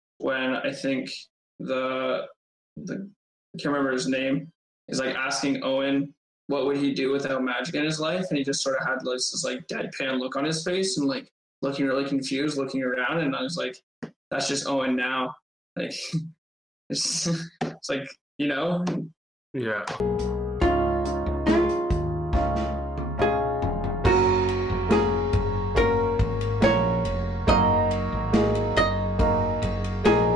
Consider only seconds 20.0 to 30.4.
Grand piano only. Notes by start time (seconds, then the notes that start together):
Already playing: A#3 B3 G#4
20.61 G#2 C#4 D#4 F4
21.04 C#4 D#4 F4
21.46 C#4 D#4 G#4
22.33 C#4 D#4 F4
23.18 C#4 D#4 F4
24.04 C#3 A#3 C#4 F#4 A#4
24.89 A#3 C#4 F#4 A#4
25.75 A#3 C#4 F#4 A#4
26.61 A#3 C#4 F#4 A#4
27.47 F#3 A#3 D#4 F#4 A#4
28.32 A#3 D#4 F#4 G#4
29.19 A#3 D#4 F#4 A#4
30.04 A#3 D#4 F#4 A#4